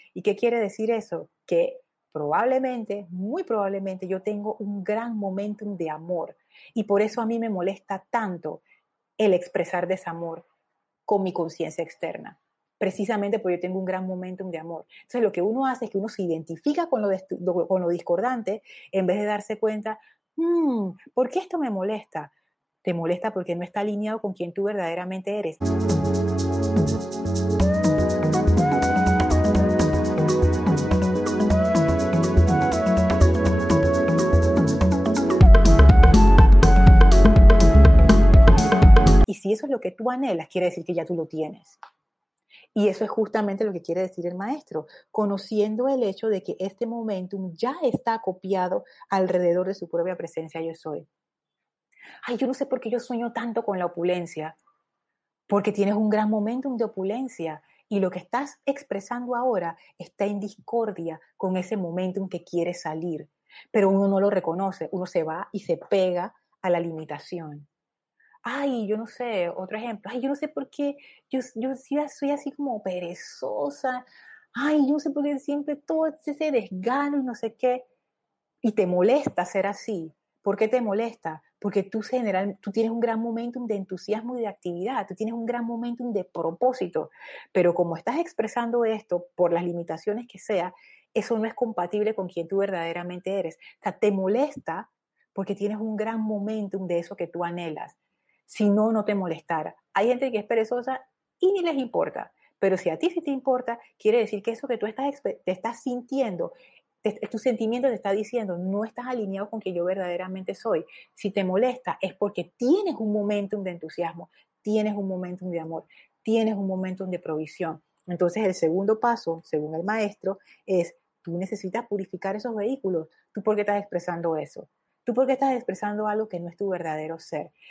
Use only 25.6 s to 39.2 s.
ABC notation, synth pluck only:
X:1
M:4/4
L:1/16
Q:"Swing 16ths" 1/4=123
K:F#dor
V:1 name="Synth pluck"
z16 | F, z D z2 D, F z2 C z F, F, z F G, | F, z D z2 D, F z2 C z F, F, z F G, | F, z E z2 E, F z2 C z F, F, z F A, |
F, z E z2 E, F z2 C z F, C A, C F | F, z E z2 E, F z2 C z F, F, z F A, | F, z E z2 E, F z2 C z F, F, z F A, |]